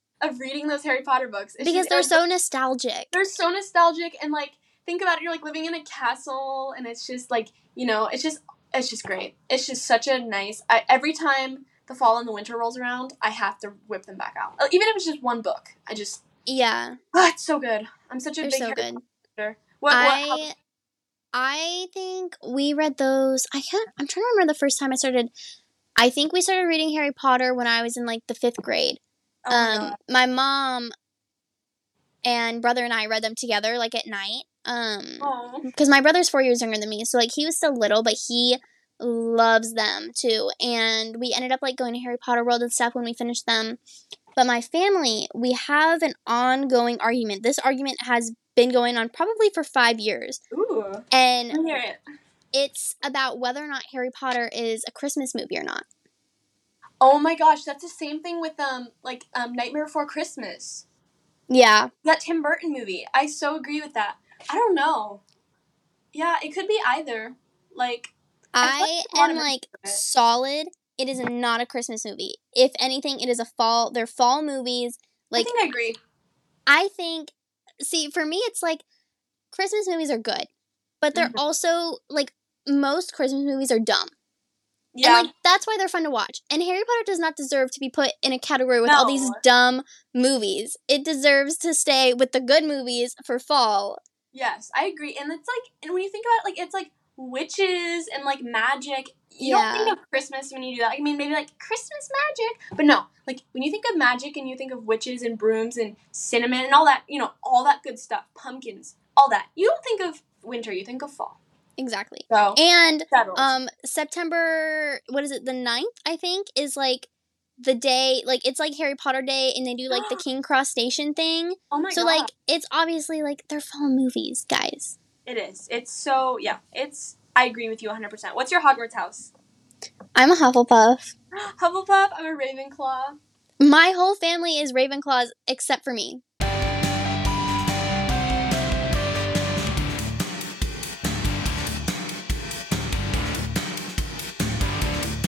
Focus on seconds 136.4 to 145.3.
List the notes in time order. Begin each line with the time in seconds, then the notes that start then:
136.41 G1 G2 D3 G3 D5 G5, kick, crash
136.62 G2 D3 G3, kick
136.82 G1 G2 D3 G3, snare, crash
137.04 G2 D3 G3 E5 G5
137.24 G1 G2 D3 G3 G5 B5, kick, crash
137.46 G1 G2 D3 G3, snare
137.58 snare
137.66 G1 G2 D3 G3 D5 G5, snare, crash
137.87 C2 G2 D3 G3
138.08 C2 C3 G3 C4 C5 F#5, kick, crash
138.29 C2 C3 G3 C4, kick
138.50 C2 C3 G3 C4 C5 E5, snare, crash
138.71 C2 C3 G3 C4, kick
138.92 G1 G2 D3 G3 G4 D5, kick, crash
139.13 G1 G2 D3 G3 G4 D5, snare
139.34 G1 G2 D3 G3, snare, crash
139.55 D2 G2 D3 G3, snare
139.67 floor tom
139.77 D1 D2 A2 D3, kick, ride
139.89 snare
139.97 D1 D2 A2, ride
140.20 snare, ride
140.41 ride
140.62 kick, ride
140.83 ride
141.03 D1 D2 A2, snare, ride
141.24 G1 G2 D3 G3, kick, ride
141.44 D1 D2 A2 D3, kick, ride
141.57 snare
141.66 D1 D2 A2, ride
141.88 snare, ride
142.09 ride
142.30 kick, ride
142.51 ride
142.71 D1 D2 A2, snare, ride
142.92 G1 G2 D3 G3, kick, ride
143.13 D1 D2 A2 D3, kick, ride
143.25 snare
143.34 D1 D2 A2, ride
143.56 snare, ride
143.77 ride
143.88 snare
143.98 kick, ride
144.19 ride
144.40 D1 D2 A2, snare, ride
144.60 G1 G2 D3 G3, kick, ride
144.81 D1 D2 A2 D3, kick, ride
144.93 snare
145.02 D1 D2 A2, ride
145.24 ride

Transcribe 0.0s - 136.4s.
of reading those Harry Potter books Because just- they're so nostalgic. they're so nostalgic and like think about it. You're like living in a castle and it's just like you know it's just it's just great. It's just such a nice. I, every time the fall and the winter rolls around, I have to whip them back out. Even if it's just one book, I just Yeah, Oh, it's so good. I'm such a they're big so Harry good. Potter. What, what, I I think we read those. I can't. I'm trying to remember the first time I started. I think we started reading Harry Potter when I was in like the fifth grade. oh my um, my mom and brother and I read them together, like at night. Um, because my brother's four years younger than me, so like he was still little, but he loves them too. And we ended up like going to Harry Potter World and stuff when we finished them. But my family, we have an ongoing argument. This argument has been going on probably for five years, Ooh. and I hear it. it's about whether or not Harry Potter is a Christmas movie or not. Oh my gosh, that's the same thing with um like um Nightmare Before Christmas. Yeah, That Tim Burton movie. I so agree with that. I don't know. Yeah, it could be either. Like I I am like solid. It is not a Christmas movie. If anything, it is a fall. They're fall movies. Like I think I agree. I think. See, for me, it's like Christmas movies are good, but they're Mhm. also like most Christmas movies are dumb. Yeah. And like that's why they're fun to watch. And Harry Potter does not deserve to be put in a category with all these dumb movies. It deserves to stay with the good movies for fall. yes, I agree. And it's like and when you think about it, like it's like witches and like magic. You Yeah. don't think of Christmas when you do that. I mean maybe like Christmas magic. But no, like when you think of magic and you think of witches and brooms and cinnamon and all that, you know, all that good stuff, pumpkins, all that. You don't think of winter, you think of fall. Exactly. So And um September what is it, the 9th, I think, is like the day like it's like Harry Potter Day and they do like the King Cross Station thing. oh my so god. like it's obviously like they're fall movies, guys. It is. It's so yeah. It's. I agree with you 100. percent What's your Hogwarts house? I'm a Hufflepuff. Hufflepuff. I'm a Ravenclaw. My whole family is Ravenclaws except for me.